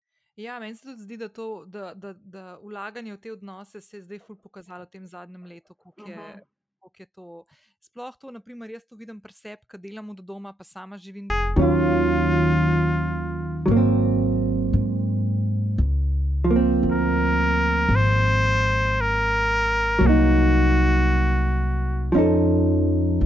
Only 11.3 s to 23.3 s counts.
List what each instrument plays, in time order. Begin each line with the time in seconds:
Already playing: upright bass F1, hollow-body jazz guitar D#3 G#3 C#4, muted trumpet G#4
11.56 upright bass D#2, hollow-body jazz guitar D#3 F#3 C#4
11.61 hollow-body jazz guitar F4, muted trumpet F4
13.66 upright bass G#1, hollow-body jazz guitar F#3
13.71 hollow-body jazz guitar A#3
13.77 hollow-body jazz guitar C4
14.73 upright bass G#2
15.78 upright bass C#2
16.44 hollow-body jazz guitar F3
16.51 hollow-body jazz guitar A#3
16.56 hollow-body jazz guitar C4
16.83 upright bass D2
16.92 muted trumpet A#4
17.89 upright bass G#1
17.96 muted trumpet C5
19.00 muted trumpet A#4
19.99 upright bass C2, hollow-body jazz guitar F#3
20.04 hollow-body jazz guitar A#3, muted trumpet F#4
20.09 hollow-body jazz guitar D#4
22.12 upright bass F2, hollow-body jazz guitar F3 C#4 D#4
22.18 hollow-body jazz guitar A4
23.21 upright bass C2